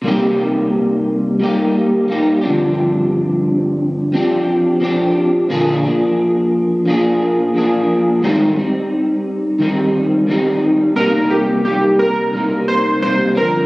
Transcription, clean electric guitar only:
X:1
M:4/4
L:1/8
Q:1/4=88
K:Cm
V:1 name="Clean electric guitar"
[C,G,B,EG]4 [G,B,EG]2 [G,B,EG] [G,,D,F,CDG]- | [G,,D,F,CDG]4 [F,CDG]2 [F,CDG]2 | [B,,D,F,B,DA] [F,B,DA]3 [F,B,DA]2 [F,B,DA]2 | [A,,E,G,CE] [G,CE]3 [E,G,CE]2 [E,G,CE]2 |
[C,G,B,E]2 [C,G,B,E]2 [C,G,B,E]2 [C,G,B,E] [G,,D,F,CD] |]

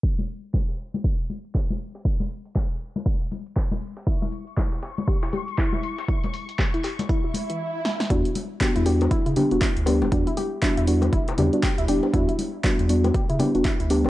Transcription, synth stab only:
X:1
M:4/4
L:1/16
Q:"Swing 16ths" 1/4=119
K:Edor
V:1 name="Synth stab"
z16 | z16 | z16 | z16 |
[G,B,DF] z3 [G,B,DF]2 [G,B,DF]2 z2 [G,B,DG] [G,B,DF] z2 [G,B,DG]2 | [G,B,DF] z3 [G,B,DF]2 [G,B,DF]2 z2 [G,B,DG] [G,B,DF] z2 [G,B,DG]2 | [G,B,DF] z3 [G,B,DF]2 [G,B,DF]2 z2 [G,B,DG] [G,B,DF] z2 [G,B,DG]2 |]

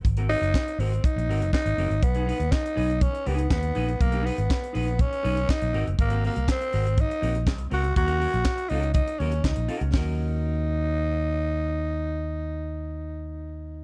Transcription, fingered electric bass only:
X:1
M:4/4
L:1/16
Q:1/4=121
K:Ebm
V:1 name="Fingered electric bass" clef=bass
A,,,3 G,,, z2 A,,,2 z B,,, A,,, G,,, z A,,, G,,, A,,, | =B,,,3 ^D,, z2 B,,,3 z _D,,2 ^D,,2 _B,,,2 | =B,,,3 ^G,,, z2 _B,,,3 z =B,,,2 z _B,,, A,,, _G,,, | A,,,3 =C,, z2 A,,,3 z B,,,2 C,,2 D,,2 |
E,,3 B,,, z2 D,,3 z E,,2 D,, B,,, z D,, | E,,16- | E,,16 |]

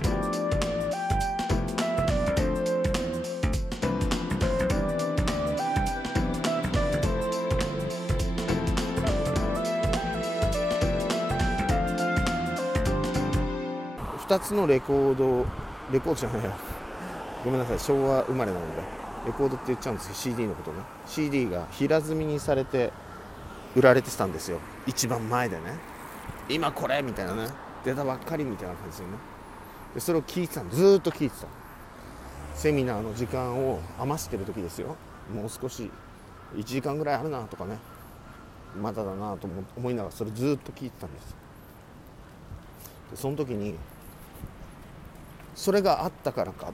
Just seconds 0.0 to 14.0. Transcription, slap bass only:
X:1
M:4/4
L:1/16
Q:"Swing 16ths" 1/4=103
K:Gmix
V:1 name="Slap bass" clef=bass
G,,, z2 F,,, A,,,2 z G,,, z2 F,,, z2 F,,, B,,, C,, | D,, z2 C,, E,,2 z D,, z2 C,, z2 C,, A,,, B,,, | C,, z2 B,,, D,,2 z C,, z2 B,,, z2 B,,, F,,, G,,, | F,,, z2 E,,, G,,,2 z F,,, z2 E,,, z2 E,,, G,,, F,,, |
G,,, z2 F,,, A,,,2 z G,,, z2 F,,, z2 F,,, B,,, C,, | D,, z2 C,, E,,2 z D,, G,,, z G,,, F,,, z4 |]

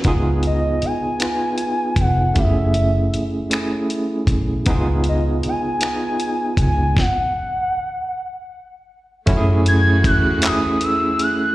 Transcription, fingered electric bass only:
X:1
M:6/8
L:1/8
Q:3/8=52
K:F#dor
V:1 name="Fingered electric bass" clef=bass
C,,2 z3 ^E,,, | F,,,2 z3 B,,, | C,,2 z3 C,, | z6 |
F,,2 E,,4 |]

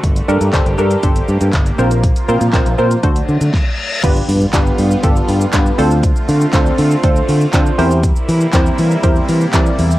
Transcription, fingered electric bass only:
X:1
M:4/4
L:1/16
Q:1/4=120
K:Dm
V:1 name="Fingered electric bass" clef=bass
G,,,2 G,, G,, G,,, G,,, G,,2 G,,,2 G,, G,, G,,,2 B,,,2- | B,,,2 B,, B,, B,,, B,,, B,,2 D,,2 D, D, z4 | [K:Gmix] G,,,2 G,,2 G,,,2 G,,2 G,,,2 G,,2 G,,2 D,,2- | D,,2 D,2 D,,2 D,2 D,,2 D,2 D,2 E,,2- |
E,,2 E,2 E,,2 E,2 E,,2 E,2 E,2 E,,2 |]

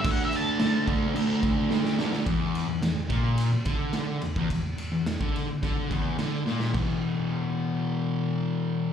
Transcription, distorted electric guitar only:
X:1
M:4/4
L:1/16
Q:1/4=107
K:Dlyd
V:1 name="Distorted electric guitar" clef=bass
[D,A,D]4 [D,A,D]2 [D,A,D]2 [D,A,D]4 [D,A,D]2 [D,A,D]2 | E,,3 E,, E,, E,, ^A,,3 z D,4 E,, E,, | E,,2 E,, E,,2 D,2 z D,2 E,,2 D,2 ^A,,2 | [E,,B,,E,]16 |]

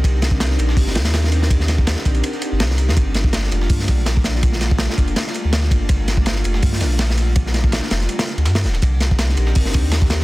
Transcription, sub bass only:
X:1
M:4/4
L:1/16
Q:"Swing 16ths" 1/4=164
K:Cdor
V:1 name="Sub bass" clef=bass
C,,6 B,,,2 G,,,2 E,,6- | E,,4- E,, z B,,,2 z3 G,,, C,,3 F,, | G,,,6 F,,,2 G,,2 B,,,6- | B,,,4- B,,, z F,,,2 z3 D,,3 G,,,2 |
G,,,6 F,,,2 G,,2 B,,,6- | B,,,4- B,,, z F,,,2 z3 D,, G,,2 D,,,2 | C,,6 B,,,2 G,,,2 E,,6 |]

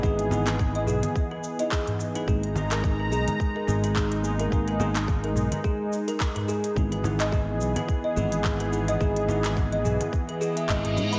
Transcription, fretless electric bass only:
X:1
M:4/4
L:1/8
Q:"Swing 16ths" 1/4=107
K:Elyd
V:1 name="Fretless electric bass" clef=bass
G,,,3 B,,, z4 | G,,,3 B,,, z G,,,3 | G,,,3 B,,, z4 | G,,,3 B,,, z G,,,3 |
G,,,3 B,,, z2 G,,, G,, |]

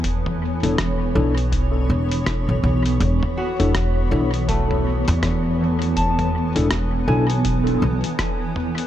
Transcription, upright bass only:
X:1
M:4/4
L:1/16
Q:"Swing 16ths" 1/4=81
K:Emix
V:1 name="Upright bass" clef=bass
E,,3 E,,,3 B,,,4 E,,,3 B,,, B,,,2 | E,,, z2 E,,,3 B,,,4- B,,, E,,4- E,,- | E,,3 E,,,3 B,,,4 B,,, z4 z |]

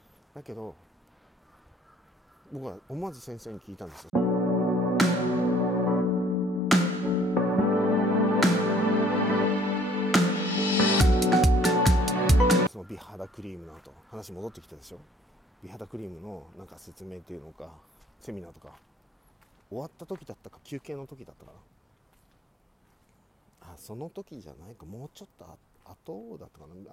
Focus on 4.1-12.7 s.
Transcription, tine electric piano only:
X:1
M:4/4
L:1/16
Q:1/4=140
K:Bm
V:1 name="Tine electric piano"
[F,B,DA]12 [F,B,DA]4 | [F,B,DA]2 z8 z [F,B,DA] z4 | [G,B,DA]12 [G,B,DA]4 | [G,B,DA]2 z8 z2 [G,B,DA]2 [G,B,DA]2 |
[F,B,DA]12 [F,B,DA]4 |]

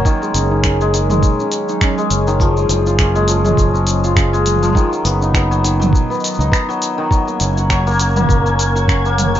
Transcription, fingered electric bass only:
X:1
M:4/4
L:1/16
Q:"Swing 16ths" 1/4=102
K:F#
V:1 name="Fingered electric bass" clef=bass
z2 F,,,6 z6 F,,,2- | F,,,2 F,,,6 F,,,8 | z2 F,,,6 z3 C,, z4 | z2 F,,,6 F,,,8 |]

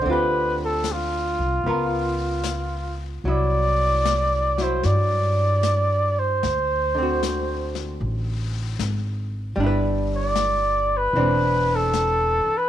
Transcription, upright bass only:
X:1
M:4/4
L:1/8
Q:"Swing" 1/4=76
K:Dmix
V:1 name="Upright bass" clef=bass
D,,3 C,, ^C,,4 | C,,4 G,,4 | D,,4 A,,,2 _A,,,2 | G,,,4 E,,,3 z |]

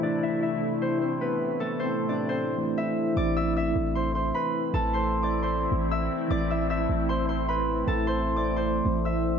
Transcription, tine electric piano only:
X:1
M:4/4
L:1/8
Q:1/4=153
K:Am
V:1 name="Tine electric piano"
[C,E,A,E]8- | [C,E,A,E]4- [C,E,A,E] [E,A,CE]3 | [E,A,CE]8- | [E,A,CE]4- [E,A,CE] [E,A,CE]3 |
[E,A,CE]8- | [E,A,CE]4- [E,A,CE] [E,A,CE]3 |]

